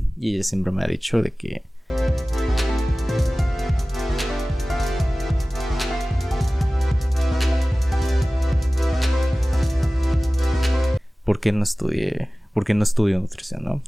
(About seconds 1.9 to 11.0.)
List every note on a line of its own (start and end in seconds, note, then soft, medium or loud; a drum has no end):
1.90 2.06 A1 loud
1.90 2.03 C4 medium
1.90 2.06 C4 medium
1.90 2.06 E4 medium
1.90 2.06 G4 medium
1.90 2.06 A4 medium
1.90 2.03 C5 loud
1.90 2.06 E5 medium
1.98 closed hi-hat medium
2.08 2.46 A1 loud
2.08 2.46 C4 loud
2.08 2.46 E4 loud
2.08 2.46 G4 loud
2.08 2.46 A4 medium
2.08 2.46 E5 loud
2.08 kick loud
2.18 closed hi-hat medium
2.28 closed hi-hat medium
2.33 closed hi-hat medium
2.38 closed hi-hat medium
2.48 2.87 A1 loud
2.48 2.76 C4 medium
2.48 2.76 E4 medium
2.48 2.76 G4 medium
2.48 2.76 A4 medium
2.48 2.76 E5 loud
2.58 clap loud
2.58 closed hi-hat medium
2.69 3.02 A3 medium
2.69 3.02 A4 medium
2.78 closed hi-hat medium
2.88 3.07 A1 loud
2.88 3.06 C4 loud
2.88 3.06 E4 medium
2.88 3.06 G4 medium
2.88 3.06 A4 medium
2.88 3.06 A5 loud
2.88 kick medium
2.99 closed hi-hat medium
3.09 3.20 A2 loud
3.09 3.16 C4 medium
3.09 3.34 C4 medium
3.09 3.16 E4 medium
3.09 3.16 G4 medium
3.09 3.16 A4 medium
3.09 3.34 C5 loud
3.09 3.16 E5 loud
3.09 closed hi-hat medium
3.18 3.37 F1 loud
3.18 3.36 B3 loud
3.18 3.36 F4 medium
3.18 3.36 D5 loud
3.18 kick loud
3.18 closed hi-hat medium
3.18 open hi-hat loud
3.25 closed hi-hat medium
3.39 3.67 F1 loud
3.39 3.67 B3 medium
3.39 3.67 F4 medium
3.39 3.64 F4 medium
3.39 3.67 G4 medium
3.39 3.67 A4 medium
3.39 3.67 E5 loud
3.39 3.64 F5 loud
3.39 kick loud
3.39 closed hi-hat medium
3.59 closed hi-hat medium
3.69 4.07 F1 loud
3.69 4.07 F4 loud
3.69 4.07 E5 loud
3.69 kick loud
3.79 closed hi-hat medium
3.89 closed hi-hat medium
3.94 closed hi-hat medium
3.99 closed hi-hat medium
4.09 4.48 F1 loud
4.09 4.37 B3 medium
4.09 4.37 F4 medium
4.09 4.37 G4 medium
4.09 4.37 A4 medium
4.09 4.37 E5 loud
4.19 clap loud
4.19 closed hi-hat medium
4.30 4.63 D4 medium
4.30 4.63 D5 medium
4.39 closed hi-hat medium
4.50 4.68 F1 loud
4.50 4.67 B3 loud
4.50 4.67 F4 medium
4.50 4.67 G4 medium
4.50 4.67 A4 medium
4.50 4.67 G5 loud
4.50 kick medium
4.60 closed hi-hat medium
4.70 4.78 F1 loud
4.70 4.77 B3 medium
4.70 4.77 F4 medium
4.70 4.95 F4 medium
4.70 4.77 G4 medium
4.70 4.77 A4 medium
4.70 4.77 E5 loud
4.70 4.95 F5 loud
4.70 closed hi-hat medium
4.79 4.98 F1 loud
4.79 4.97 B3 loud
4.79 4.97 F4 medium
4.79 4.97 G4 medium
4.79 4.97 A4 medium
4.79 4.97 D5 loud
4.79 closed hi-hat medium
4.79 open hi-hat medium
4.86 closed hi-hat medium
5.00 5.28 F1 loud
5.00 5.28 B3 medium
5.00 5.25 E4 medium
5.00 5.28 F4 medium
5.00 5.28 G4 medium
5.00 5.25 E5 loud
5.00 kick loud
5.00 closed hi-hat medium
5.20 closed hi-hat medium
5.30 5.68 F1 loud
5.30 5.68 B3 loud
5.30 5.68 F4 loud
5.30 5.68 G4 loud
5.30 5.68 A4 loud
5.30 5.68 E5 loud
5.30 kick loud
5.40 closed hi-hat medium
5.50 closed hi-hat soft
5.55 closed hi-hat medium
5.60 closed hi-hat medium
5.70 6.09 F1 loud
5.70 5.98 B3 medium
5.70 5.98 F4 medium
5.70 5.98 G4 medium
5.70 5.98 A4 medium
5.70 5.98 E5 loud
5.80 clap loud
5.80 closed hi-hat medium
5.91 6.24 F4 medium
5.91 6.24 F5 loud
6.01 closed hi-hat medium
6.11 6.29 F2 loud
6.11 6.29 B3 loud
6.11 6.28 F4 medium
6.11 6.28 G4 medium
6.11 6.29 A4 medium
6.11 6.28 G5 loud
6.11 kick medium
6.21 closed hi-hat medium
6.31 6.39 F1 loud
6.31 6.38 B3 medium
6.31 6.38 F4 medium
6.31 6.38 G4 medium
6.31 6.56 G4 medium
6.31 6.38 A4 medium
6.31 6.38 E5 loud
6.31 6.56 G5 medium
6.31 closed hi-hat medium
6.41 6.59 C2 loud
6.41 kick loud
6.41 closed hi-hat medium
6.41 open hi-hat medium
6.48 closed hi-hat medium
6.61 6.89 C2 loud
6.61 6.89 C4 medium
6.61 6.89 E4 medium
6.61 6.89 G4 medium
6.61 6.86 G4 medium
6.61 6.89 B4 medium
6.61 6.89 E5 loud
6.61 6.86 G5 loud
6.61 kick loud
6.61 closed hi-hat medium
6.81 closed hi-hat medium
6.91 7.30 C2 loud
6.91 7.29 C4 loud
6.91 7.29 E4 medium
6.91 7.29 G4 loud
6.91 7.29 B4 loud
6.91 7.29 E5 loud
6.91 kick loud
7.01 closed hi-hat medium
7.12 closed hi-hat soft
7.16 closed hi-hat medium
7.21 closed hi-hat medium
7.32 7.70 C2 loud
7.32 7.59 C4 medium
7.32 7.59 E4 medium
7.32 7.59 G4 medium
7.32 7.59 B4 medium
7.32 7.59 E5 loud
7.41 clap loud
7.41 closed hi-hat medium
7.52 7.85 E4 medium
7.52 7.85 E5 medium
7.62 closed hi-hat medium
7.72 7.90 C2 loud
7.72 7.90 C4 loud
7.72 7.90 E4 medium
7.72 7.90 G4 medium
7.72 7.90 B4 medium
7.72 7.90 A5 loud
7.72 kick medium
7.82 closed hi-hat medium
7.92 8.00 C2 loud
7.92 7.99 C4 medium
7.92 7.99 E4 medium
7.92 7.99 G4 medium
7.92 8.17 G4 medium
7.92 7.99 B4 medium
7.92 7.99 E5 loud
7.92 8.17 G5 loud
7.92 closed hi-hat medium
8.02 8.20 C2 loud
8.02 8.20 C4 loud
8.02 8.20 E4 medium
8.02 8.20 G4 medium
8.02 8.20 B4 medium
8.02 8.20 D5 loud
8.02 closed hi-hat medium
8.02 open hi-hat medium
8.09 closed hi-hat medium
8.22 8.50 C2 loud
8.22 8.50 C4 medium
8.22 8.50 E4 medium
8.22 8.47 E4 medium
8.22 8.50 G4 medium
8.22 8.47 E5 loud
8.22 8.50 E5 medium
8.22 kick loud
8.22 closed hi-hat medium
8.42 closed hi-hat medium
8.52 8.91 C2 medium
8.52 kick loud
8.62 closed hi-hat medium
8.73 closed hi-hat soft
8.77 closed hi-hat medium
8.82 closed hi-hat medium
8.93 9.31 C2 loud
8.93 9.20 C4 medium
8.93 9.20 E4 medium
8.93 9.20 G4 medium
8.93 9.20 B4 medium
8.93 9.20 E5 loud
9.03 clap loud
9.03 closed hi-hat medium
9.13 9.46 C4 medium
9.13 9.46 C5 loud
9.23 closed hi-hat medium
9.33 9.51 C2 loud
9.33 9.51 C4 loud
9.33 9.51 E4 medium
9.33 9.51 G4 medium
9.33 9.51 B4 medium
9.33 9.51 A5 loud
9.33 kick medium
9.43 closed hi-hat medium
9.53 9.61 C2 loud
9.53 9.61 C4 medium
9.53 9.61 E4 medium
9.53 9.78 E4 medium
9.53 9.61 G4 medium
9.53 9.61 B4 medium
9.53 9.61 E5 loud
9.53 9.78 E5 medium
9.53 closed hi-hat medium
9.63 9.81 C2 loud
9.63 9.81 C4 loud
9.63 9.81 E4 medium
9.63 9.81 G4 medium
9.63 9.81 B4 medium
9.63 9.81 D5 loud
9.63 kick loud
9.63 closed hi-hat medium
9.63 open hi-hat loud
9.70 closed hi-hat medium
9.83 10.11 C2 loud
9.83 10.11 C4 medium
9.83 10.11 E4 medium
9.83 10.08 E4 medium
9.83 10.11 G4 medium
9.83 10.11 B4 medium
9.83 10.11 E5 medium
9.83 10.08 E5 loud
9.83 kick loud
9.83 closed hi-hat medium
10.03 closed hi-hat medium
10.13 10.52 C2 loud
10.13 10.51 C4 loud
10.13 10.51 E4 loud
10.13 10.51 G4 medium
10.13 10.51 B4 loud
10.13 10.51 E5 loud
10.13 kick loud
10.24 closed hi-hat medium
10.34 closed hi-hat soft
10.39 closed hi-hat medium
10.44 closed hi-hat medium
10.54 10.92 C2 loud
10.54 10.81 C4 medium
10.54 10.81 E4 medium
10.54 10.81 G4 medium
10.54 10.81 B4 medium
10.54 10.81 E5 loud
10.64 clap loud
10.64 closed hi-hat medium
10.74 10.97 C4 medium
10.74 10.97 C5 loud
10.84 closed hi-hat medium
10.94 10.97 C2 loud
10.94 10.97 C4 medium
10.94 10.97 E4 medium
10.94 10.97 G4 medium
10.94 10.97 B4 medium
10.94 10.97 A5 loud
10.94 kick medium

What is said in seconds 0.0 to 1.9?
y ella siempre me ha dicho de que,